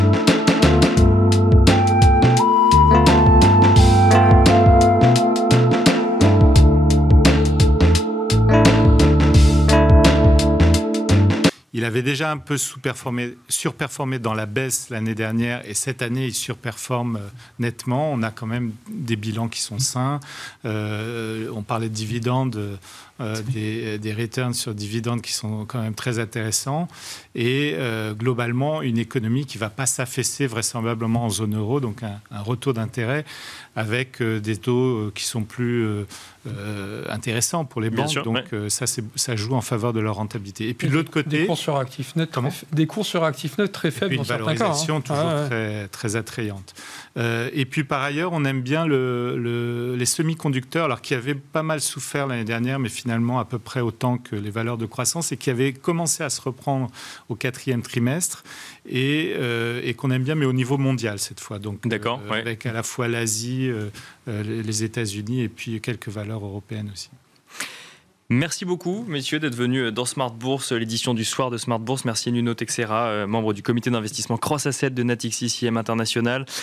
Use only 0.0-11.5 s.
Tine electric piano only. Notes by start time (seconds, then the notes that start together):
Already playing: A3 D4 E4
0.61 A3 B3
0.65 F4
2.91 A3 B3 F4
4.11 A3 B3
4.15 F4
6.20 A3 D4
6.24 E4
8.49 A3 D4
8.53 E4
9.68 A3 D4
9.73 E4